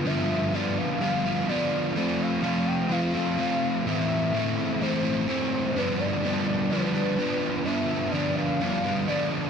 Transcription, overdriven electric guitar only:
\new Staff \with { instrumentName = "Overdriven electric guitar" } { \time 4/4 \key g \mixolydian \tempo 4 = 126 <g, d f b f'>4 <d f b f'>4 <g, d f b f'>8 <f b f'>8 <d f b f'>4 | <f a c' f'>4 <f a c' f'>4 <f a c' f'>8 <a c' f'>8 <f a c' f'>4 | <a, e a c' e'>4 <e a c' e'>4 <a, e a c' e'>8 <a c' e'>8 <e a c' e'>4 | <g, d f b d'>4 <d f b d'>4 <g, d f b d'>8 <f b d'>8 <d f b d'>4 |
<g, d f b d'>4 <d f b d'>4 <g, d f b d'>8 <f b d'>8 <d f b d'>4 | }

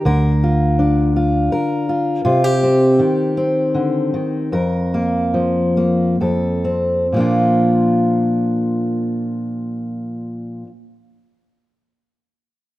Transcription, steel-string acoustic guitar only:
\new Staff \with { instrumentName = "Steel-string acoustic guitar" } { \time 3/4 \key bes \major \tempo 4 = 70 << { bes'8 f'4 f'8 bes'8 f'8 | f'16 g'16 c'4 c'4. | bes'8 bes4 bes8 a'8 c'8 | <f bes d' f'>2.~ |
<f bes d' f'>2. | } \\ { d4 d'2 | c4 ees4 d8 ees8 | f,4 f4 f,4 | bes,2.~ |
bes,2. | } >> }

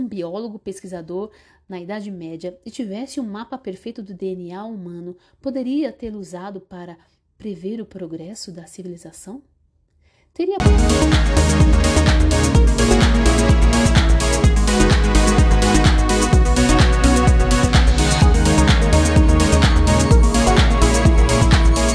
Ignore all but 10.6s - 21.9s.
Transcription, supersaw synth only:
\new Staff \with { instrumentName = "Supersaw synth" } { \time 4/4 \key dis \phrygian \tempo 4 = 127 <dis gis dis' fis''>8 <dis gis dis' cis''>4 <dis gis dis' cis''>4 <dis gis dis' cis''>8 r8 <ais, gis dis' cis''>8 | r8 <ais, ais gis' cis''>4 <ais, ais gis' cis''>4 <ais, ais gis' cis''>8 r8 <ais gis' cis''>8 | r8 <gis, gis fis' b'>4 <gis, gis fis' b'>4 <gis, gis fis' b'>8 r8 <gis fis' b'>8 | r8 <b, b fis' cis''>4 <b, b fis' cis''>4 <b, b fis' cis''>8 r8 <dis gis dis' fis''>8~ |
<dis gis dis' fis''>8 <dis gis dis' cis''>4 <dis gis dis' cis''>4 <dis gis dis' cis''>8 r8 <ais, gis dis' cis''>8 | r8 <ais, ais gis' cis''>4 <ais, ais gis' cis''>4 <ais, ais gis' cis''>8 r8 <ais gis' cis''>8 | }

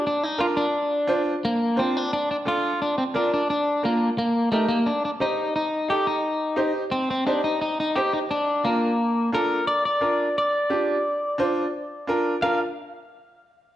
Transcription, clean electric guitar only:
\new Staff \with { instrumentName = "Clean electric guitar" } { \time 4/4 \key bes \major \tempo 4 = 175 d'8 ees'8 f'8 d'2 r8 | bes4 c'8 d'8 d'8 d'8 f'4 | d'8 c'8 d'8 d'8 d'4 bes8. r16 | bes4 a8 bes8 d'8 d'8 ees'4 |
ees'4 g'8 ees'2 r8 | c'8 c'8 d'8 ees'8 ees'8 ees'8 g'8 ees'8 | d'4 bes2 bes'4 | d''8 d''4. d''2~ |
d''2. r4 | f''8 r2. r8 | }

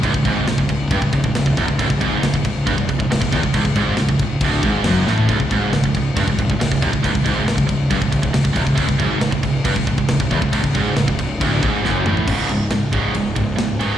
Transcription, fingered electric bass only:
\new Staff \with { instrumentName = "Fingered electric bass" } { \clef bass \time 4/4 \key cis \minor \tempo 4 = 137 cis,,16 cis,,16 gis,,8 cis,,16 cis,,16 cis,,8 g,,16 cis,,16 cis,,16 cis,,16 cis,,16 cis,,16 e,,16 cis,,16 | cis,,16 cis,,16 gis,,8 cis,,16 cis,,16 cis,,8 g,,16 cis,,16 cis,,16 cis,,16 cis,,16 cis,,16 e,,16 cis,,16 | cis,,16 cis,,16 gis,,8 cis,,16 cis,,16 cis,,8 d,,8 gis,,8 fis,,8 a,,8 | cis,,16 cis,,16 gis,,8 cis,,16 cis,,16 cis,,8 g,,16 cis,,16 cis,,16 cis,,16 cis,,16 cis,,16 e,,16 cis,,16 |
cis,,16 cis,,16 gis,,8 cis,,16 cis,,16 cis,,8 g,,16 cis,,16 cis,,16 cis,,16 cis,,16 cis,,16 e,,16 cis,,16 | cis,,16 cis,,16 gis,,8 cis,,16 cis,,16 cis,,8 g,,16 cis,,16 cis,,16 cis,,16 cis,,16 cis,,16 e,,16 cis,,16 | cis,,16 cis,,16 gis,,8 cis,,16 cis,,16 cis,,8 d,,8 gis,,8 fis,,8 a,,8 | cis,,8 cis,,8 cis,,8 cis,,8 cis,,8 cis,,8 cis,,4 | }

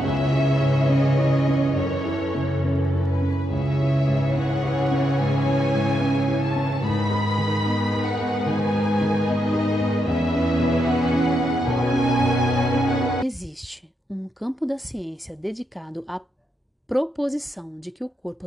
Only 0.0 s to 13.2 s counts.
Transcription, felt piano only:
\new Staff \with { instrumentName = "Felt piano" } { \time 4/4 \key cis \minor \tempo 4 = 73 \tuplet 3/2 { cis,8 e'8 gis,8 cis'8 e'8 cis'8 fis,8 e'8 cis8 cis'8 e'8 cis'8 } | \tuplet 3/2 { cis,8 e'8 gis,8 cis'8 e'8 cis'8 gis,8 e'8 gis,8 cis'8 e'8 cis'8 } | \tuplet 3/2 { gis,8 dis'8 dis8 b8 dis'8 b8 dis8 dis'8 dis8 b8 dis'8 b8 } | \tuplet 3/2 { e,8 cis'8 b,8 b8 cis'8 b8 b,,8 cis'8 fis,8 b8 cis'8 b8 } | }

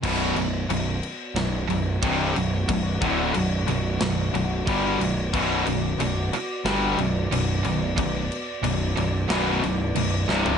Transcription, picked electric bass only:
\new Staff \with { instrumentName = "Picked electric bass" } { \clef bass \time 4/4 \key b \minor \tempo 4 = 91 b,,,8 b,,,8 b,,,8 r8 b,,,8 b,,,8 c,,8 b,,,8 | b,,,8 d,,8 b,,,8 b,,,8 b,,,8 b,,,8 g,,8 b,,,8 | b,,,8 b,,,8 b,,,8 r8 g,,8 b,,,8 b,,,8 b,,,8 | b,,,8 r8 b,,,8 b,,,8 b,,,8 b,,,8 b,,,8 c,,8 | }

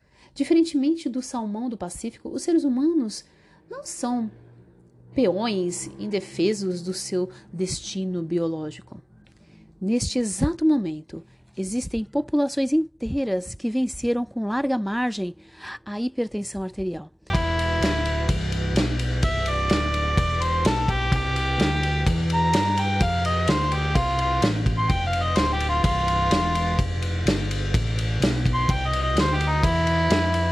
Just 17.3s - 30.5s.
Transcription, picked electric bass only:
\new Staff \with { instrumentName = "Picked electric bass" } { \clef bass \time 4/4 \key c \major \tempo 4 = 127 e,,4 d,,4 c,,4 b,,4 | c,,4 d,,4 e,,4 b,,4 | c,4 d,4 e,4 g,4 | f,4 d,4 c,4 a,,4 |
f,,4 d,,4 c,,4 e,,4 | f,,4 g,,4 a,,4 b,,4 | c,4 d,4 e,4 f,4 | }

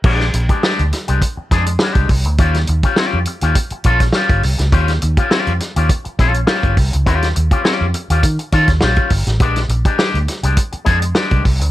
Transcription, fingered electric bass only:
\new Staff \with { instrumentName = "Fingered electric bass" } { \clef bass \time 4/4 \key ees \lydian \tempo 4 = 103 bes,,8 bes,,16 r8 d,16 r16 c,16 r8 f,8 r16 c,16 c,16 d,16 | ees,8 ees,16 r8 f,16 r16 ees,16 r8 bes,,8 r16 g,,16 c,16 des,16 | ees,8 ees,16 r8 f,16 r16 ees,16 r8 bes,,8 r16 g,,16 c,16 des,16 | ees,8 ees,16 r8 f,16 r16 ees,16 ees16 r16 ees16 ees,16 bes,,16 r16 g,,16 a,,16 |
bes,,8 bes,,16 r8 d,16 r16 c,16 r8 f,8 r16 c,16 c,16 d,16 | }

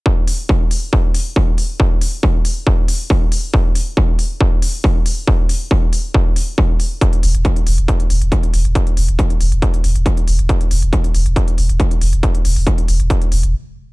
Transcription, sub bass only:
\new Staff \with { instrumentName = "Sub bass" } { \clef bass \time 4/4 \key c \major \tempo 4 = 138 r1 | r1 | r1 | r1 |
r8 e,,16 e,,16 r8 e,,16 e,,16 r8 e,,16 e,,16 r8 e,,16 e,,16 | r8 e,,16 e,,16 r8 e,,16 e,,16 r8 e,,16 e,,16 r8 e,,16 e,,16 | r8 e,,16 e,,16 r8 e,,16 e,,16 r8 e,,16 e,,16 r8 e,,16 e,,16 | r8 e,,16 e,,16 r8 e,,16 e,,16 r8 e,,16 e,,16 r4 | }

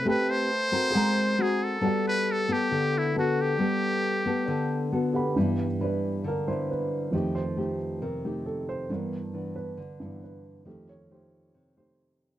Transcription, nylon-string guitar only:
\new Staff \with { instrumentName = "Nylon-string guitar" } { \time 4/4 \key g \major \tempo 4 = 136 << { <c' g' b'>4 r8 <c' fis' bes'>4. <c' ges' bes'>4 | <b fis' a'>4. <b a'>4. <b fis' a'>4 | <b a'>4. <b a'>4. <b fis' a'>8 r8 | <d' e' b'>8 r8 <d' e' b'>4 r8 <d' e' b'>4. |
<a ees' g'>8 r8 <a ees' g'>4 r8 <a ees' g'>4. | <e b d'>8 r8 <e b d'>4 r8 <e b d'>4. | <a ees' g'>8 r8 <a ees' g'>4. <a ees' g'>4. | } \\ { a2 aes2 | g2 d2 | g2 d2 | g2 d2 |
f2 c2 | g,2 d2 | f2 c2 | } >> }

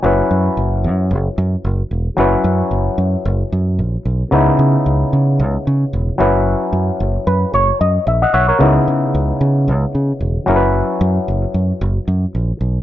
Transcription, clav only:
\new Staff \with { instrumentName = "Clav" } { \time 4/4 \key fis \dorian \tempo 4 = 112 << { r1 | r1 | r1 | r4. b'8 cis''8 dis''8 e''16 <dis'' fis''>16 <cis'' e'' fis''>16 <ais' cis''>16~ |
<ais' cis''>16 r2. r8. | r1 | } \\ { <fis cis' e' b'>1 | <fis cis' e' b'>1 | <cis b dis' e'>2.~ <cis b dis' e'>8 <fis cis' e' b'>8~ | <fis cis' e' b'>2.~ <fis cis' e' b'>8 r8 |
<cis b dis' e'>2.~ <cis b dis' e'>8 <fis cis' e' ais' b'>8~ | <fis cis' e' ais' b'>2.~ <fis cis' e' ais' b'>8 r8 | } >> }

